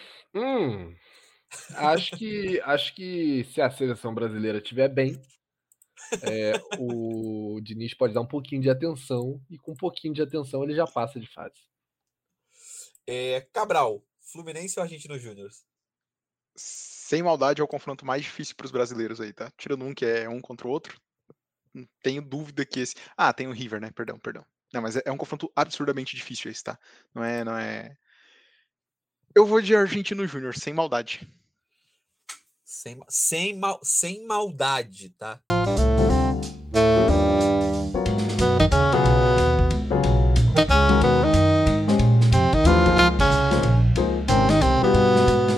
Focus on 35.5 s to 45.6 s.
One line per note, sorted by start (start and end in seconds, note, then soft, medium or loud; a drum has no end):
35.50 35.73 A1 medium
35.50 35.65 F3 medium
35.50 35.65 F4 medium
35.64 35.79 G2 medium
35.64 35.79 G3 medium
35.64 open hi-hat soft
35.77 36.07 C2 medium
35.77 36.13 A2 medium
35.77 36.11 A3 medium
35.77 closed hi-hat medium
35.97 36.40 D3 medium
35.97 36.40 G3 medium
35.97 36.40 C4 medium
35.97 36.41 F4 medium
35.97 36.41 A4 medium
35.97 open hi-hat soft
36.09 37.04 D2 medium
36.09 36.31 C3 medium
36.09 36.30 C4 medium
36.09 open hi-hat soft
36.43 closed hi-hat soft
36.74 37.08 A2 medium
36.74 37.11 A3 loud
36.74 closed hi-hat soft
36.96 37.39 F3 medium
36.96 37.39 A#3 medium
36.96 37.39 C#4 medium
36.96 37.39 D#4 medium
36.96 37.39 G4 medium
37.07 37.90 D#2 medium
37.07 37.94 G2 medium
37.07 37.95 G3 loud
37.07 open hi-hat soft
37.41 closed hi-hat soft
37.61 open hi-hat soft
37.73 open hi-hat soft
37.93 38.37 F#3 medium
37.93 38.37 B3 medium
37.93 38.37 F4 medium
37.93 38.37 A#4 soft
37.93 38.38 C#5 medium
37.93 muted upright bass stroke soft
38.05 38.38 G#2 medium
38.05 ride medium
38.18 snare soft
38.28 snare soft
38.38 38.71 F#2 medium
38.38 38.58 B2 medium
38.38 38.59 B3 medium
38.38 hi-hat pedal medium
38.38 ride medium
38.59 38.65 D#3 medium
38.59 38.65 D#4 medium
38.59 kick soft
38.59 ride soft
38.71 39.03 D#2 medium
38.71 38.94 C#3 medium
38.71 38.95 C#4 medium
38.71 hi-hat pedal medium
38.71 ride medium
38.92 39.91 B2 medium
38.92 39.36 C#3 medium
38.92 39.36 F#3 medium
38.92 39.92 B3 medium
38.92 39.36 B3 medium
38.92 39.36 F4 medium
38.92 39.36 G#4 medium
38.92 ride soft
39.04 39.36 B1 medium
39.04 ride medium
39.36 39.69 D#2 medium
39.36 hi-hat pedal soft
39.36 ride medium
39.59 kick medium
39.70 40.02 C#2 medium
39.70 ride medium
39.91 40.34 C#3 medium
39.91 40.33 F#3 medium
39.91 40.34 B3 medium
39.91 40.34 F4 medium
39.91 40.34 G#4 medium
40.03 40.36 B1 medium
40.03 ride medium
40.36 40.47 A#1 medium
40.36 hi-hat pedal medium
40.36 ride medium
40.47 40.57 G#1 medium
40.55 40.68 F#1 medium
40.55 40.61 D#3 medium
40.55 40.63 D#4 loud
40.55 ride medium
40.68 41.00 C#2 loud
40.68 40.99 C#3 medium
40.68 41.00 C#4 loud
40.68 hi-hat pedal medium
40.89 41.32 D#3 medium
40.89 41.32 G#3 medium
40.89 41.32 C#4 medium
40.89 41.32 F#4 medium
40.89 41.32 A#4 medium
40.89 ride soft
41.01 41.33 D#2 medium
41.01 41.25 B2 medium
41.01 41.25 B3 loud
41.01 ride medium
41.23 41.88 D#3 medium
41.23 41.89 D#4 loud
41.33 41.66 F#2 medium
41.33 hi-hat pedal medium
41.33 ride medium
41.66 41.98 G#2 medium
41.66 ride medium
41.88 42.30 G#3 medium
41.88 42.30 C#4 medium
41.88 42.31 G4 medium
41.88 42.31 C5 medium
41.88 42.31 D#5 medium
41.88 snare soft
41.99 42.31 A#2 medium
41.99 ride medium
42.21 snare soft
42.31 42.51 F2 medium
42.31 42.55 C3 medium
42.31 42.55 C4 medium
42.31 hi-hat pedal medium
42.31 ride medium
42.53 42.69 D#3 medium
42.53 42.68 D#4 medium
42.53 muted upright bass stroke soft
42.53 kick medium
42.53 ride soft
42.64 42.96 D#2 medium
42.64 42.84 E3 medium
42.64 42.99 F3 medium
42.64 42.85 A3 medium
42.64 42.85 D4 medium
42.64 42.98 F4 loud
42.64 42.85 G4 medium
42.64 42.85 B4 medium
42.64 hi-hat pedal soft
42.64 ride medium
42.86 43.15 F3 medium
42.86 43.15 A#3 medium
42.86 43.15 D#4 medium
42.86 43.15 G#4 medium
42.86 43.15 C5 medium
42.86 kick soft
42.86 ride soft
42.96 43.29 C#2 medium
42.96 43.08 F3 medium
42.96 43.08 F4 loud
42.96 ride medium
43.19 43.81 C#3 medium
43.19 43.81 C#4 medium
43.19 kick medium
43.19 crash medium
43.30 43.62 C2 medium
43.30 hi-hat pedal medium
43.51 43.62 F3 medium
43.51 43.63 A#3 medium
43.51 43.63 D#4 medium
43.51 43.63 G#4 medium
43.51 43.63 C5 medium
43.51 snare soft
43.51 ride soft
43.62 43.95 A#1 medium
43.62 ride medium
43.95 44.28 C#2 medium
43.95 44.15 F3 medium
43.95 44.15 A#3 medium
43.95 44.15 D#4 medium
43.95 44.15 G#4 medium
43.95 44.16 C5 medium
43.95 ride medium
44.28 44.60 G#1 medium
44.28 44.50 C3 medium
44.28 44.78 D#3 medium
44.28 44.78 G#3 medium
44.28 44.51 C4 medium
44.28 44.78 C#4 medium
44.28 44.79 G4 medium
44.28 44.79 A#4 medium
44.28 hi-hat pedal medium
44.28 ride medium
44.49 44.63 D#3 medium
44.49 44.63 D#4 loud
44.49 snare medium
44.49 ride soft
44.61 44.80 C2 medium
44.61 44.81 C3 medium
44.61 44.82 C4 medium
44.61 hi-hat pedal medium
44.61 ride medium
44.82 45.58 B2 medium
44.82 45.25 G3 medium
44.82 45.25 B3 medium
44.82 45.58 B3 medium
44.82 45.25 D#4 medium
44.82 45.26 F4 medium
44.82 45.25 G4 medium
44.82 muted upright bass stroke soft
44.94 45.26 G2 medium
44.94 ride soft
45.16 snare soft
45.27 45.58 G#2 medium
45.27 hi-hat pedal medium
45.27 ride medium
45.48 snare soft
45.48 ride soft